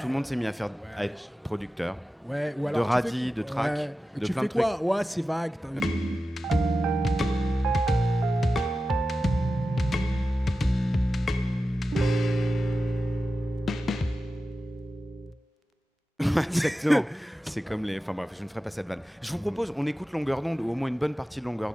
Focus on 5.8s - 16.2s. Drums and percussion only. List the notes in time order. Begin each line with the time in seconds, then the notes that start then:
5.82 cross-stick, hi-hat pedal, ride
6.36 ride
6.51 kick, ride
7.05 kick, ride
7.19 cross-stick, hi-hat pedal, ride
7.75 kick, cross-stick, ride
7.88 kick, ride
8.43 kick, ride
8.56 cross-stick, hi-hat pedal, ride
8.90 kick
9.10 ride
9.24 kick, ride
9.78 kick, ride
9.92 cross-stick, hi-hat pedal, ride
10.47 kick, cross-stick, ride
10.61 kick, ride
10.94 kick
11.14 ride
11.28 cross-stick, hi-hat pedal, ride
11.82 ride
11.96 kick, crash
13.68 snare
13.88 snare
14.01 kick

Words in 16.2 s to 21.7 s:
Exactement. C'est comme les. Enfin bref, je ne ferai pas cette vanne. Je vous propose, on écoute longueur d'onde ou au moins une bonne partie de longueur